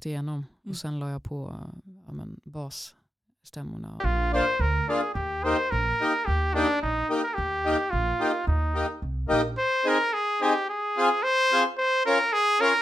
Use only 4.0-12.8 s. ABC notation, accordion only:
X:1
M:2/4
L:1/8
Q:1/4=109
K:Eb
V:1 name="Accordion"
z [B,DF] z [B,DF] | z [B,EG] z [B,EG] | z [B,EG] z [B,EG] | z [B,EG] z [B,EG] |
z [B,EG] z [B,EG] | [K:Ab] z [CEA] z [CEA] | z [CFA] z [CFA] | z [DFB] z [DFB] |]